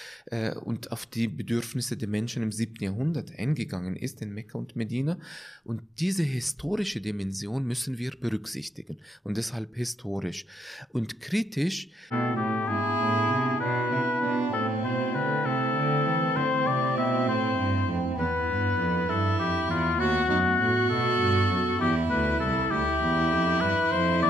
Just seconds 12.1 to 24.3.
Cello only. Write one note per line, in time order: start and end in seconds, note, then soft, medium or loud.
12.10 12.38 B2 medium
12.38 12.68 A2 medium
12.69 12.77 G#2 medium
13.00 13.30 A2 medium
13.31 13.61 C3 medium
13.62 13.91 B2 medium
13.92 14.00 C3 medium
14.23 14.53 B2 medium
14.54 14.85 A2 medium
14.84 15.16 B2 medium
15.15 15.47 D3 medium
15.45 15.75 C3 medium
15.75 16.06 D3 medium
16.06 16.14 E3 medium
16.36 16.44 D3 medium
16.67 16.99 C3 medium
16.97 17.29 B2 medium
17.28 17.57 A2 medium
17.58 17.87 G2 medium
17.88 17.96 F2 medium
18.19 18.27 E2 medium
18.49 18.79 G2 medium
18.79 19.08 F2 medium
19.09 19.38 G2 medium
19.39 19.47 F2 medium
19.69 19.99 E2 medium
19.99 20.29 D#2 medium
20.29 20.59 F#2 medium
20.60 20.68 A2 medium
20.90 21.20 B2 medium
21.20 21.50 G2 medium
21.50 21.58 F#2 medium
21.81 22.11 E2 medium
22.11 22.41 D2 medium
22.42 22.71 C2 medium
22.72 22.80 D2 medium
23.02 23.33 E2 medium
23.32 23.62 F2 medium
23.62 23.70 G2 medium
23.93 24.24 F2 medium
24.23 24.30 E2 medium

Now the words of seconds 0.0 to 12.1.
äh, und auf die Bedürfnisse der Menschen im siebten Jahrhundert eingegangen ist, in Mekka und Medina. Und diese historische Dimension müssen wir berücksichtigen und deshalb historisch. Und kritisch,